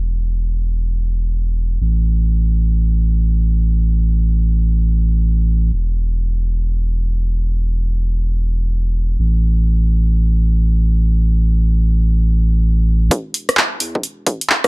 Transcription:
0.00 1.79 E1 medium
1.80 5.71 A1 medium
5.73 9.17 E1 medium
9.19 13.10 A1 medium
13.11 13.46 E1 medium
13.11 kick loud
13.11 closed hi-hat medium
13.34 open hi-hat loud
13.49 13.79 E1 medium
13.49 cross-stick medium
13.49 closed hi-hat medium
13.57 clap loud
13.80 14.02 E2 medium
13.80 open hi-hat loud
13.95 kick medium
14.03 14.25 E1 loud
14.03 closed hi-hat medium
14.26 14.40 E1 medium
14.26 kick loud
14.26 open hi-hat loud
14.41 closed hi-hat medium
14.50 clap loud
14.64 14.67 E1 medium
14.64 kick loud
14.64 cross-stick medium
14.64 closed hi-hat soft

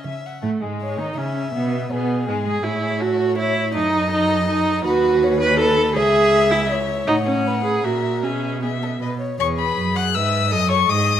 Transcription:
0.00 0.25 C#4 soft
0.04 0.37 C#3 soft
0.04 0.22 E5 soft
0.04 0.28 E5 soft
0.23 0.41 E5 soft
0.23 0.44 F#5 soft
0.42 0.50 A2 medium
0.42 0.49 A3 medium
0.42 0.63 A3 medium
0.61 1.00 G#2 soft
0.61 1.01 G#3 medium
0.61 1.00 G#3 medium
0.82 1.16 C#5 medium
0.98 1.17 D#3 medium
0.98 1.19 D#4 medium
1.17 1.53 C#3 medium
1.17 1.52 C#4 medium
1.17 1.53 C#4 medium
1.17 1.92 E5 medium
1.53 1.91 B2 medium
1.53 1.89 B3 medium
1.53 1.90 B3 medium
1.90 2.30 B2 medium
1.90 2.26 B3 medium
1.90 2.27 B3 medium
1.90 3.03 G#4 medium
2.27 2.48 G#2 medium
2.27 2.47 G#3 medium
2.27 2.35 G#3 medium
2.46 2.64 G#3 medium
2.46 2.65 G#4 medium
2.63 3.77 A2 medium
2.63 3.02 E4 medium
2.63 3.71 C#5 medium
3.00 3.38 F#4 medium
3.00 3.37 A4 medium
3.38 3.74 E4 medium
3.38 3.74 C#5 medium
3.74 4.85 F#2 medium
3.74 4.11 D#4 medium
3.74 4.82 A4 medium
3.74 4.83 D#5 medium
4.11 4.47 D#4 medium
4.48 4.84 D#4 loud
4.84 5.97 D#2 medium
4.84 5.39 F#4 loud
4.84 5.24 B4 medium
4.84 5.97 B4 medium
5.22 5.62 C#5 medium
5.41 5.59 B4 loud
5.59 5.95 A4 loud
5.59 5.98 B4 medium
5.96 7.08 C#2 medium
5.96 6.52 G#4 loud
5.96 7.09 E5 medium
5.96 6.71 E5 medium
6.51 6.70 E4 medium
6.70 7.48 C#5 medium
7.07 7.83 A2 medium
7.07 7.15 D#4 loud
7.07 7.86 F#5 medium
7.27 7.63 C#4 medium
7.47 7.84 B4 medium
7.64 7.85 G#4 medium
7.84 8.25 A#2 medium
7.84 8.24 F#4 medium
7.84 8.26 A#4 medium
7.84 8.22 E5 medium
8.22 9.01 B2 medium
8.22 8.64 C#4 medium
8.22 8.59 G#4 medium
8.22 8.61 E5 medium
8.62 9.20 B3 medium
8.62 8.70 G#4 medium
8.62 9.01 E5 medium
8.83 8.90 A4 medium
9.01 9.20 B2 medium
9.01 9.19 B4 medium
9.01 9.09 D#5 soft
9.20 9.38 C#5 medium
9.38 9.75 E2 medium
9.38 10.16 G#4 medium
9.38 9.46 C#5 medium
9.38 9.47 C#6 medium
9.59 9.95 B4 medium
9.59 9.97 B5 medium
9.78 10.17 F#2 medium
9.96 10.03 F#5 medium
9.96 10.16 F#6 loud
10.15 10.54 G#2 medium
10.15 10.53 B4 medium
10.15 10.50 E5 medium
10.15 10.53 E6 medium
10.51 10.89 F#2 medium
10.51 10.90 A4 medium
10.51 10.69 D#5 medium
10.51 10.70 D#6 loud
10.69 10.77 C#5 medium
10.69 10.91 C#6 loud
10.87 11.20 G#2 medium
10.87 11.20 G#4 medium
10.87 11.20 D#5 medium
10.87 11.20 D#6 loud

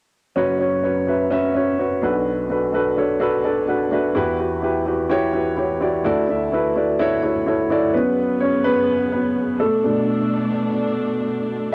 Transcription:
0.36 1.98 F#1 medium
0.36 1.98 F#2 medium
0.36 0.57 C#4 medium
0.36 0.57 F#4 medium
0.36 0.58 B4 medium
0.36 0.58 C#5 medium
0.59 0.81 C#4 medium
0.59 0.81 F#4 soft
0.59 0.81 B4 medium
0.59 0.81 C#5 medium
0.83 1.04 C#4 medium
0.83 1.05 F#4 medium
0.83 1.05 B4 medium
0.83 1.05 C#5 medium
1.07 1.28 C#4 medium
1.07 1.28 F#4 medium
1.07 1.29 B4 medium
1.07 1.29 E5 medium
1.31 1.52 C#4 medium
1.31 1.52 F#4 medium
1.31 1.52 B4 medium
1.31 1.53 E5 medium
1.54 1.76 C#4 medium
1.54 1.76 F#4 medium
1.54 1.76 B4 medium
1.54 1.76 C#5 medium
1.78 1.99 C#4 medium
1.78 2.00 F#4 medium
1.78 2.00 B4 medium
1.78 2.00 C#5 medium
2.02 3.88 B1 medium
2.02 3.88 B2 medium
2.02 2.44 D4 medium
2.02 2.44 F#4 medium
2.02 2.44 A4 medium
2.02 2.45 B4 medium
2.49 2.70 D4 medium
2.49 2.71 F#4 medium
2.49 2.71 A4 medium
2.49 2.71 B4 medium
2.73 2.94 D4 medium
2.73 2.94 F#4 medium
2.73 2.95 A4 medium
2.73 2.95 B4 medium
2.97 3.18 D4 medium
2.97 3.18 F#4 medium
2.97 3.18 A4 medium
2.97 3.19 C#5 medium
3.20 3.41 D4 medium
3.20 3.42 F#4 medium
3.20 3.42 A4 medium
3.20 3.42 B4 medium
3.44 3.65 D4 medium
3.44 3.65 F#4 medium
3.44 3.66 A4 medium
3.44 3.66 D5 medium
3.44 3.67 A5 soft
3.68 3.89 D4 medium
3.68 3.89 F#4 medium
3.68 3.89 A4 medium
3.68 3.90 B4 medium
3.68 3.90 F#5 medium
3.91 4.12 D4 medium
3.91 4.13 F#4 medium
3.91 4.13 A4 medium
3.91 4.13 B4 medium
3.91 4.14 E5 medium
4.15 6.01 E2 medium
4.15 6.01 E3 medium
4.15 4.36 E4 medium
4.15 4.36 F#4 medium
4.15 4.37 G4 medium
4.15 4.37 B4 medium
4.39 4.60 E4 medium
4.39 4.60 F#4 medium
4.39 4.60 G4 medium
4.39 4.61 B4 medium
4.62 4.83 E4 medium
4.62 4.84 F#4 medium
4.62 4.84 G4 medium
4.62 4.84 B4 medium
4.86 5.07 E4 medium
4.86 5.07 F#4 medium
4.86 5.08 G4 medium
4.86 5.08 B4 medium
5.10 5.31 E4 medium
5.10 5.31 F#4 medium
5.10 5.31 G4 medium
5.10 5.32 C#5 medium
5.33 5.54 E4 medium
5.33 5.55 F#4 medium
5.33 5.55 G4 medium
5.33 5.55 B4 medium
5.57 5.78 E4 medium
5.57 5.78 F#4 medium
5.57 5.79 G4 medium
5.57 5.79 C#5 medium
5.81 6.02 E4 medium
5.81 6.02 F#4 medium
5.81 6.02 G4 medium
5.81 6.03 D5 medium
6.04 7.91 D2 medium
6.04 7.91 D3 medium
6.04 6.25 E4 medium
6.04 6.26 F#4 medium
6.04 6.26 A4 medium
6.04 6.26 D5 medium
6.29 6.49 E4 medium
6.29 6.50 F#4 medium
6.29 6.50 A4 medium
6.29 6.50 E5 medium
6.52 6.73 E4 medium
6.52 6.73 F#4 medium
6.52 6.74 A4 medium
6.52 6.74 B4 medium
6.76 6.97 E4 medium
6.76 6.97 F#4 medium
6.76 6.97 A4 medium
6.76 6.98 D5 medium
6.99 7.20 E4 medium
6.99 7.21 F#4 medium
6.99 7.21 A4 medium
6.99 7.21 C#5 medium
7.23 7.44 E4 medium
7.23 7.44 F#4 medium
7.23 7.45 A4 medium
7.23 7.45 C#5 medium
7.46 7.67 E4 medium
7.46 7.68 F#4 medium
7.46 7.68 A4 medium
7.46 7.68 C#5 medium
7.70 7.91 E4 medium
7.70 7.91 F#4 medium
7.70 7.92 A4 medium
7.70 7.92 D5 medium
7.93 9.59 F#2 medium
7.93 9.59 C#3 soft
7.93 8.62 F#3 soft
7.93 9.59 B3 medium
7.93 8.39 B3 medium
7.93 8.41 C#4 soft
7.93 8.38 B4 medium
8.40 8.64 C#4 medium
8.40 8.66 C#5 medium
8.64 9.10 B3 medium
8.64 9.11 B4 medium
9.12 9.58 B3 medium
9.12 9.57 B4 medium
9.60 11.72 B2 medium
9.60 11.72 A3 medium
9.60 9.83 A3 medium
9.60 11.71 D4 medium
9.60 10.51 A4 medium
9.84 10.52 B2 soft
9.84 10.52 A3 soft
9.84 10.52 D4 soft

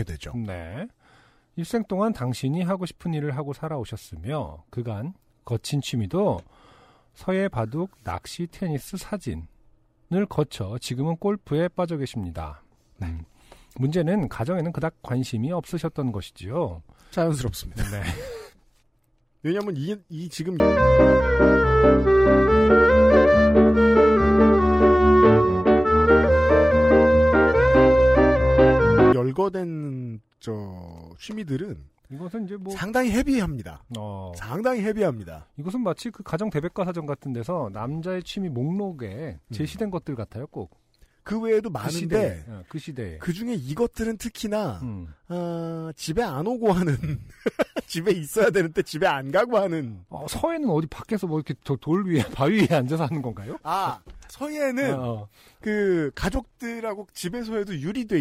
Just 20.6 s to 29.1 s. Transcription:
20.60 20.77 D5 medium
20.60 20.79 D5 loud
20.77 21.03 C2 medium
20.77 20.96 C5 medium
20.77 21.22 C5 loud
20.98 21.09 G3 medium
20.98 21.10 C4 medium
20.98 21.10 D#4 medium
20.98 21.20 C5 medium
21.19 21.46 C2 medium
21.19 21.39 A#4 medium
21.19 21.65 A#4 medium
21.39 21.51 G3 medium
21.39 21.52 C4 medium
21.39 21.52 D#4 medium
21.39 21.63 A#4 medium
21.63 21.88 C2 medium
21.63 21.96 A4 medium
21.63 21.94 A4 loud
21.83 21.94 G3 medium
21.83 21.94 C4 medium
21.83 21.94 D4 medium
21.97 22.05 A4 medium
22.05 22.31 C2 medium
22.05 22.44 G4 medium
22.05 22.49 G4 medium
22.26 22.37 G3 medium
22.26 22.37 C4 medium
22.26 22.37 D4 medium
22.46 22.73 D2 medium
22.46 22.67 A4 medium
22.46 22.69 A4 medium
22.67 22.80 A3 medium
22.67 22.80 D4 medium
22.67 22.80 F#4 medium
22.67 22.90 A#4 medium
22.67 22.90 A#4 loud
22.89 23.16 D2 medium
22.89 23.12 C5 medium
23.10 23.22 A3 medium
23.10 23.23 D4 medium
23.10 23.23 F#4 medium
23.10 23.18 D5 loud
23.10 23.24 D5 medium
23.17 23.27 C5 medium
23.25 23.46 D5 medium
23.25 23.48 D5 loud
23.33 23.58 D2 loud
23.55 23.65 A3 medium
23.55 23.65 D4 medium
23.55 23.66 F#4 medium
23.73 24.00 D2 medium
23.73 24.13 A#4 medium
23.73 23.95 A#4 medium
23.95 24.07 A3 medium
23.95 24.07 D4 medium
23.95 24.18 A4 medium
23.95 24.07 A4 medium
24.16 24.43 D2 loud
24.16 24.37 G4 medium
24.16 24.61 G4 medium
24.38 24.49 A3 medium
24.38 24.49 D4 medium
24.38 24.49 G4 medium
24.38 24.50 A4 medium
24.51 24.59 G4 medium
24.58 24.85 D2 medium
24.58 25.60 F#4 medium
24.58 25.65 F#4 medium
24.80 24.91 A3 medium
24.80 24.91 D4 medium
24.80 24.92 F#4 medium
25.02 25.14 D2 loud
25.23 25.42 A2 medium
25.23 25.33 A3 medium
25.23 25.34 D4 medium
25.23 25.34 A4 medium
25.44 25.63 F#2 medium
25.65 25.84 D2 medium
25.65 25.76 A3 medium
25.65 25.76 D4 medium
25.65 25.76 F#4 medium
25.84 26.12 D#2 medium
25.84 26.05 A4 medium
25.84 26.07 A4 medium
26.07 26.19 A#3 medium
26.07 26.19 D#4 medium
26.07 26.19 G4 medium
26.07 26.25 A#4 medium
26.07 26.29 A#4 medium
26.24 26.53 D#2 medium
26.24 26.30 D5 medium
26.28 26.68 C5 medium
26.28 26.51 C5 medium
26.49 26.59 A#3 medium
26.49 26.60 D#4 medium
26.49 26.60 A4 medium
26.49 26.73 D5 medium
26.69 26.95 D#2 medium
26.69 27.49 C5 medium
26.69 27.35 C5 medium
26.90 27.01 A#3 medium
26.90 27.01 D#4 medium
26.90 27.02 G4 medium
27.12 27.37 D#2 medium
27.33 27.43 A#3 medium
27.33 27.44 D#4 medium
27.33 27.44 G4 medium
27.33 27.52 A#4 medium
27.46 27.53 D5 medium
27.53 27.78 C2 medium
27.53 28.17 C5 medium
27.53 27.95 C5 medium
27.75 27.85 C4 medium
27.75 27.85 D#4 medium
27.75 27.86 G4 medium
27.95 28.20 C2 medium
27.95 28.17 C5 medium
28.15 28.27 C4 medium
28.15 28.27 D#4 medium
28.15 28.27 G4 medium
28.15 28.37 D5 medium
28.15 28.38 D5 medium
28.36 28.62 C2 loud
28.36 28.81 C5 medium
28.36 28.56 C5 medium
28.58 28.68 C4 medium
28.58 28.69 D#4 medium
28.58 28.69 G4 medium
28.58 28.77 C5 medium
28.79 29.04 A1 medium
28.79 29.00 A#4 medium
28.98 29.09 C4 medium
28.98 29.09 D#4 medium
28.98 29.13 F#4 medium
28.98 29.10 F#4 medium

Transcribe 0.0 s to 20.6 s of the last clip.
되죠. 네. 일생 동안 당신이 하고 싶은 일을 하고 살아오셨으며, 그간 거친 취미도 서예 바둑, 낚시, 테니스, 사진을 거쳐 지금은 골프에 빠져 계십니다. 음. 문제는 가정에는 그닥 관심이 없으셨던 것이지요. 자연스럽습니다. 네. 왜냐하면 이, 이 지금